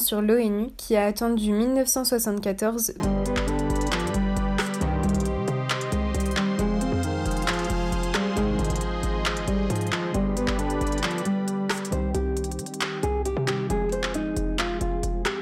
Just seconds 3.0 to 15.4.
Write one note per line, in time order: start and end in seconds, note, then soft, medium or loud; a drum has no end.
3.00 3.35 G1 loud
3.00 4.76 D3 medium
3.00 4.77 G3 medium
3.00 3.23 G3 loud
3.00 4.77 B3 medium
3.00 6.55 G4 medium
3.00 4.78 G4 medium
3.00 4.79 B4 medium
3.00 4.79 D5 medium
3.00 4.79 B5 loud
3.00 closed hi-hat medium
3.26 3.45 B3 medium
3.26 closed hi-hat medium
3.37 3.69 G1 loud
3.37 clap medium
3.47 3.89 D3 loud
3.47 closed hi-hat medium
3.59 closed hi-hat soft
3.70 4.05 G1 loud
3.70 closed hi-hat medium
3.76 closed hi-hat medium
3.81 closed hi-hat medium
3.87 closed hi-hat medium
3.92 4.11 F3 medium
3.92 clap loud
3.92 closed hi-hat medium
4.00 4.14 G2 loud
4.00 closed hi-hat medium
4.07 closed hi-hat medium
4.14 4.36 G1 loud
4.14 4.77 G3 medium
4.14 closed hi-hat medium
4.37 4.58 G1 loud
4.37 closed hi-hat medium
4.59 cross-stick medium
4.59 clap medium
4.59 closed hi-hat medium
4.59 open hi-hat medium
4.66 closed hi-hat medium
4.74 closed hi-hat medium
4.79 5.02 C2 loud
4.79 5.23 C2 loud
4.79 5.23 G2 loud
4.79 6.33 D#3 medium
4.79 5.23 D#3 loud
4.79 6.33 G3 medium
4.79 5.00 C4 medium
4.79 6.34 C4 medium
4.79 6.35 G4 medium
4.79 10.10 C5 medium
4.79 6.57 D#5 medium
4.79 10.10 C6 medium
4.79 closed hi-hat medium
5.03 5.14 C2 loud
5.03 5.88 G3 medium
5.03 closed hi-hat medium
5.09 closed hi-hat medium
5.15 5.38 B1 loud
5.15 closed hi-hat medium
5.20 closed hi-hat medium
5.25 closed hi-hat medium
5.37 5.47 C3 loud
5.48 5.91 C3 loud
5.48 closed hi-hat medium
5.70 clap loud
5.70 closed hi-hat soft
5.81 closed hi-hat medium
5.92 6.14 C2 loud
5.92 6.11 G#3 medium
5.92 closed hi-hat medium
6.14 6.36 C2 loud
6.14 6.34 G3 medium
6.14 closed hi-hat medium
6.20 closed hi-hat medium
6.26 closed hi-hat medium
6.31 closed hi-hat soft
6.36 6.59 D#3 soft
6.36 6.56 G3 medium
6.36 6.59 G3 soft
6.36 6.59 C4 soft
6.36 6.59 G4 medium
6.36 clap medium
6.58 6.91 F1 loud
6.58 8.32 F3 medium
6.58 8.33 G#3 medium
6.58 6.78 G#3 loud
6.58 8.34 C4 medium
6.58 10.11 G#4 medium
6.58 8.34 G#4 medium
6.58 8.35 F5 medium
6.58 closed hi-hat medium
6.81 7.00 C4 medium
6.81 closed hi-hat medium
6.92 7.24 F2 loud
7.03 7.45 D#3 medium
7.03 closed hi-hat medium
7.26 7.68 F1 loud
7.26 closed hi-hat medium
7.31 closed hi-hat medium
7.37 closed hi-hat medium
7.42 closed hi-hat medium
7.48 7.67 F3 medium
7.48 clap loud
7.48 closed hi-hat medium
7.53 closed hi-hat medium
7.59 closed hi-hat medium
7.64 closed hi-hat soft
7.70 7.91 F1 loud
7.70 8.12 F3 medium
7.70 closed hi-hat medium
7.92 8.14 F1 loud
7.92 closed hi-hat medium
8.03 closed hi-hat medium
8.14 8.34 G3 medium
8.14 cross-stick medium
8.14 clap medium
8.14 closed hi-hat medium
8.35 8.58 G#1 loud
8.35 8.79 C2 loud
8.35 8.79 G#2 loud
8.35 10.10 D#3 medium
8.35 8.79 D#3 loud
8.35 10.11 G#3 medium
8.35 8.56 G#3 medium
8.35 10.11 C4 medium
8.35 10.12 G#4 medium
8.35 10.13 D#5 medium
8.35 closed hi-hat medium
8.59 8.70 G#1 loud
8.59 9.44 F3 medium
8.59 closed hi-hat soft
8.64 closed hi-hat medium
8.70 9.02 G#1 loud
8.70 closed hi-hat medium
8.76 closed hi-hat medium
8.81 closed hi-hat medium
9.03 9.38 G#1 loud
9.03 closed hi-hat medium
9.26 clap loud
9.26 closed hi-hat soft
9.37 9.47 G1 loud
9.37 closed hi-hat medium
9.48 9.69 G#1 loud
9.48 9.67 G3 medium
9.48 closed hi-hat medium
9.70 9.91 G#2 loud
9.70 9.89 F3 medium
9.70 closed hi-hat medium
9.76 closed hi-hat medium
9.81 closed hi-hat medium
9.87 closed hi-hat medium
9.92 10.11 F3 medium
9.92 clap medium
10.12 10.46 G1 loud
10.12 11.87 D3 medium
10.12 11.88 G3 medium
10.12 10.34 G3 loud
10.12 11.88 B3 medium
10.12 11.91 G4 medium
10.12 11.89 G4 medium
10.12 11.91 B4 medium
10.12 11.91 D5 medium
10.12 11.91 B5 medium
10.12 closed hi-hat medium
10.37 10.56 B3 medium
10.37 closed hi-hat medium
10.48 10.80 G1 loud
10.48 clap medium
10.58 11.00 D3 medium
10.58 closed hi-hat medium
10.70 closed hi-hat soft
10.81 11.03 G1 loud
10.81 closed hi-hat medium
10.87 closed hi-hat medium
10.92 closed hi-hat medium
10.98 closed hi-hat medium
11.03 11.22 F3 medium
11.03 clap loud
11.03 closed hi-hat medium
11.11 closed hi-hat medium
11.18 closed hi-hat medium
11.25 11.88 G3 medium
11.25 closed hi-hat medium
11.48 closed hi-hat medium
11.70 cross-stick medium
11.70 clap medium
11.70 closed hi-hat soft
11.70 open hi-hat medium
11.77 closed hi-hat medium
11.85 closed hi-hat medium
11.91 12.14 C2 loud
11.91 13.44 D#3 medium
11.91 13.44 G3 medium
11.91 13.45 C4 medium
11.91 13.46 G4 medium
11.91 12.11 C5 medium
11.91 closed hi-hat medium
12.14 12.60 C2 loud
12.14 12.99 G4 medium
12.14 closed hi-hat medium
12.37 closed hi-hat medium
12.44 closed hi-hat medium
12.52 closed hi-hat medium
12.59 12.69 G3 loud
12.59 closed hi-hat medium
12.66 closed hi-hat medium
12.74 closed hi-hat medium
12.81 clap loud
12.81 closed hi-hat medium
13.03 13.35 C2 loud
13.03 13.22 G#4 medium
13.03 closed hi-hat medium
13.25 13.45 G4 medium
13.25 closed hi-hat medium
13.37 13.69 C3 loud
13.47 13.70 D#3 soft
13.47 13.70 G3 soft
13.47 13.70 C4 soft
13.47 13.67 G4 medium
13.47 13.71 G4 medium
13.47 clap medium
13.47 closed hi-hat medium
13.69 14.34 F1 loud
13.69 15.42 F3 medium
13.69 15.42 G#3 medium
13.69 15.42 C4 medium
13.69 13.89 G#4 loud
13.69 15.42 G#4 medium
13.69 closed hi-hat medium
13.92 14.11 C5 medium
13.92 closed hi-hat medium
14.03 clap medium
14.14 14.57 D#4 medium
14.14 closed hi-hat medium
14.37 14.79 F1 loud
14.37 closed hi-hat medium
14.59 14.78 F4 medium
14.59 clap loud
14.59 closed hi-hat medium
14.81 15.02 F1 loud
14.81 15.23 F4 medium
14.81 closed hi-hat medium
15.03 15.25 F1 loud
15.03 closed hi-hat medium
15.26 15.42 G4 medium
15.26 cross-stick medium
15.26 clap medium
15.26 closed hi-hat medium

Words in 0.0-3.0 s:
sur l'ONU qui a attendu 1974